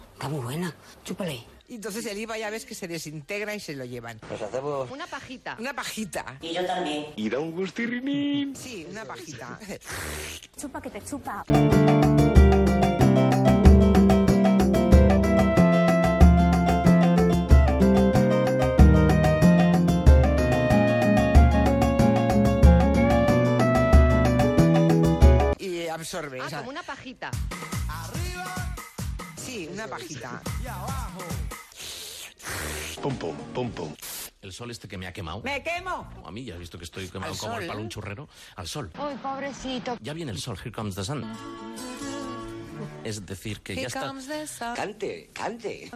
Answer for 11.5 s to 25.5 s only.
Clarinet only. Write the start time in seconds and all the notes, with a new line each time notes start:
14.92 C5
15.09 D5
15.23 E5
16.21 F5
16.85 E5
17.03 C5
17.16 A4
17.49 E5
17.66 D5
17.81 C5
18.78 A#4
19.10 D#5
20.08 C5
20.25 D5
20.38 D#5
21.36 F5
21.54 D#5
21.67 C#5
22.65 C5
22.82 C#5
22.96 D5
23.60 E5
24.25 D5
25.23 C#5
25.39 D5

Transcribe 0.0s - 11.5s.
Está muy buena, chúpale. y entonces el IVA ya ves que se desintegra y se lo llevan. Pues hacemos... Una pajita. Una pajita. Y yo también. Y da un gustirrinín. Sí, una pajita. Chupa que te chupa.